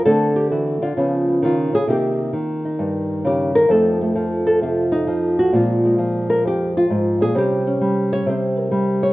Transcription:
0.05 D3 A3 C4 A4
0.36 G4
0.51 E3 F#4
0.82 D3 F4
0.97 C#3 F3 B3 C#4
1.28 B3
1.42 D#3 F4
1.73 C#3 G#4
1.88 C3 D#3 A#3 D#4 G4
2.33 D#3
2.65 D#4
2.79 G2
3.25 C#3 G4
3.55 D#3 A#4
3.69 F2 F3 A3 D#4 A4
4.01 A3
4.15 F3
4.47 A4
4.62 C3 F4
4.92 D#4
5.07 F3
5.39 F#4
5.53 A#2 F3 G#3 C4 F4
5.85 G#3
5.98 F3
6.30 A#4
6.45 F2 G4
6.77 F4
6.90 G#2
7.20 A#2 G#4
7.35 C3 G3 C#4 G4
7.67 C#4
7.81 G3
8.13 C#5
8.26 C3 C5
8.59 A#4
8.71 G3
9.03 C#5

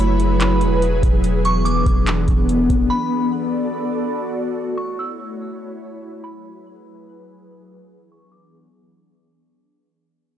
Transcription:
Already playing: F#1 F#3 E4 G#4 B4 B5
0.20 closed hi-hat
0.40 clap, closed hi-hat
0.61 E1, closed hi-hat
0.82 closed hi-hat
1.03 E1, kick, closed hi-hat
1.24 E3 B3 D4, closed hi-hat
1.45 C#6, closed hi-hat
1.65 D6, closed hi-hat
1.86 E1, kick, closed hi-hat
2.07 clap, closed hi-hat
2.28 E1, kick, closed hi-hat
2.49 closed hi-hat
2.70 E1, kick, closed hi-hat
2.90 F#4 A4 D5 B5
4.57 A3 E4 C#5
4.77 C#6
4.99 E6
6.24 F#3 G#4 B4 B5
7.90 E3 B3 D4
8.12 C#6
8.32 D6

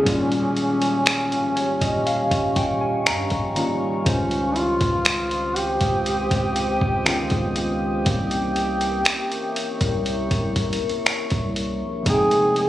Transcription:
Already playing: C#4, downlifter
0.03 D#1 D#3 G3 A#3 G4 F5 C#6, kick, closed hi-hat
0.08 C#4 F4
0.32 closed hi-hat
0.57 closed hi-hat
0.82 closed hi-hat
1.06 finger snap, closed hi-hat
1.31 C#1, closed hi-hat
1.56 C#5, closed hi-hat
1.81 D#1 D#5, kick, closed hi-hat
2.06 F5, closed hi-hat
2.31 D#1, kick, closed hi-hat
2.56 G5, kick, closed hi-hat
2.81 G#5
3.06 G2 A#5, finger snap, closed hi-hat
3.30 C#1, kick, closed hi-hat
3.55 D#3 G3 A#3 C#4 F4 A#5, closed hi-hat
4.03 C#2 D#3 G#3 C5 D#6, kick, closed hi-hat
4.07 C#4 F4
4.31 closed hi-hat
4.56 F4, closed hi-hat
4.81 C#2, kick, closed hi-hat
5.05 finger snap, closed hi-hat
5.31 closed hi-hat
5.56 G4, closed hi-hat
5.81 C#2, kick, closed hi-hat
6.06 closed hi-hat
6.31 C#2, kick, closed hi-hat
6.56 closed hi-hat
6.81 C#2, kick
7.04 D#3 G#3 B3 C#4 F4, finger snap, closed hi-hat
7.30 C#2, kick, closed hi-hat
7.56 G4, closed hi-hat
8.03 C2 E3 A#3 C4 A#4 E5 C#6, kick, closed hi-hat
8.08 C#4 G4
8.31 closed hi-hat
8.56 closed hi-hat
8.81 closed hi-hat
9.05 finger snap, closed hi-hat
9.32 closed hi-hat
9.56 closed hi-hat
9.81 C2, kick, closed hi-hat
10.06 closed hi-hat
10.31 C2, kick, closed hi-hat
10.56 kick, closed hi-hat
10.73 closed hi-hat
10.89 closed hi-hat
11.06 finger snap, closed hi-hat
11.30 C2, kick, closed hi-hat
11.56 closed hi-hat
11.81 A#1
12.03 F1 F3 G#3 C4 G#4 F5, kick, closed hi-hat
12.08 D#4 G#4 G5
12.31 closed hi-hat
12.56 G#4, closed hi-hat

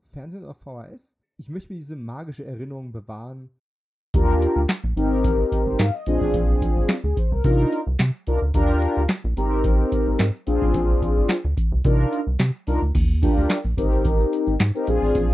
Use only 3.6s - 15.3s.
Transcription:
4.14 D#2 D4 F4 G4 A#4, kick, closed hi-hat
4.42 closed hi-hat
4.56 D2
4.69 snare, clap, closed hi-hat
4.84 A#1
4.96 G#1 C4 D#4 G4 A#4, closed hi-hat
5.24 kick, closed hi-hat
5.52 C5, kick, closed hi-hat
5.66 G#1
5.79 G#2 F5, snare, clap, closed hi-hat
5.94 D#5
6.06 A#1 C4 D4 F4 G#4, closed hi-hat
6.21 A1, kick
6.34 A#1, kick, closed hi-hat
6.62 kick, closed hi-hat
6.76 G#1
6.89 snare, clap, closed hi-hat
7.04 D2 G#4
7.17 C5, kick, closed hi-hat
7.32 C2 A#4
7.44 C3 D4 D#4 F4 A#4, kick, closed hi-hat
7.73 closed hi-hat
7.87 C2
7.99 C3, snare, clap, closed hi-hat
8.27 C2 D4 D#4 F4 A#4, closed hi-hat
8.42 D2
8.54 D#2 D4 F4 G4 A#4, kick, closed hi-hat
8.82 closed hi-hat
8.97 D2
9.09 snare, clap, closed hi-hat
9.24 A#1
9.36 G#1 C4 D#4 G4 A#4, closed hi-hat
9.64 kick, closed hi-hat
9.92 kick, closed hi-hat
10.07 G#1
10.19 G#2, snare, clap, closed hi-hat
10.46 A#1 C4 D4 F4 G#4, closed hi-hat
10.62 A1, kick
10.74 A#1, kick, closed hi-hat
11.02 kick, closed hi-hat
11.17 G#1
11.29 snare, clap, closed hi-hat
11.45 D2
11.57 kick, closed hi-hat
11.72 C2
11.84 C3 D4 D#4 F4 A#4, kick, closed hi-hat
12.13 closed hi-hat
12.27 C2
12.39 C3, snare, clap, closed hi-hat
12.67 C2 D4 D#4 F4 A#4, open hi-hat
12.82 D2
12.95 D#2, kick, closed hi-hat, crash, shaker
13.09 shaker
13.22 D4 F4 G4 A#4, kick, closed hi-hat
13.36 D2, shaker
13.50 snare, clap, closed hi-hat, shaker
13.64 A#1, shaker
13.77 G#1 C4 D#4 G4 A#4, kick, closed hi-hat
13.92 shaker
14.05 kick, closed hi-hat, shaker
14.20 shaker
14.32 closed hi-hat, shaker
14.46 G#1, shaker
14.60 G#2, snare, clap, closed hi-hat, shaker
14.74 C4 D#4 G4 A#4, shaker
14.87 A#1 C4 D4 F4 G#4, closed hi-hat
15.02 A1, shaker
15.15 A#1, kick, closed hi-hat, shaker
15.29 shaker

